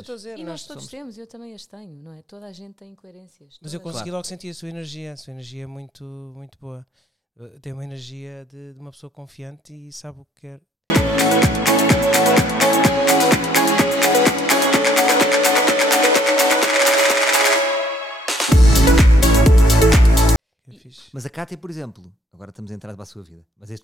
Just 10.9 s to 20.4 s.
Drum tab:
CC |--------------------------------|--------------------------------|--------------------------------|--------------------------------|
HH |x---o-x-x-x-o-x-x---o-x-x-x-o-x-|x---o-o-x-x-o-x-x---o-x-x-x-o-x-|x---o-x-x-x-o-x-x---o-x-x-x-o-x-|x---o-o-x-x-o-x-----------------|
SH |x---x-x-x---x-x-x-x-x-x-x---x-x-|x---x-x-x---x-x-x-x-x-x-x---x-x-|x---x-x-x---x-x-x-x-x-x-x---x-x-|x---x-x-x---x-x-----------------|
CP |x---x---x---x---x---x---x---x---|x---x---x---x---x---x---x---x---|x-x-x-x-x-x-x-x-x-x-x-x-x-x-x-x-|xxxxxxxxxxxxxxxx----------------|
SD |--------------------------------|--------------------------------|--------------------------------|----------------------------o-o-|
BD |o-------o-------o-------o-------|o-------o-------o-------o-------|o-------o-------o-------o-------|o-------o-----------------------|

CC |x-------------------------------|
HH |x---o-x-x---o-x-x-x-o-x-x-x-o-x-|
SH |x---x-x-x---x-x-x-x-x-x-x---x-x-|
CP |--------x---------------x-------|
SD |--------------------------------|
BD |o-------o-------o-------o-------|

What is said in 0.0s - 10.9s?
estou a dizer. E nós nós todos somos- temos, eu também as tenho, não é? Toda a gente tem incoerências. Mas eu consegui Claro. logo sentir a sua energia. A sua energia é muito, muito boa. Uh, Tem uma energia de, de uma pessoa confiante e sabe o que quer.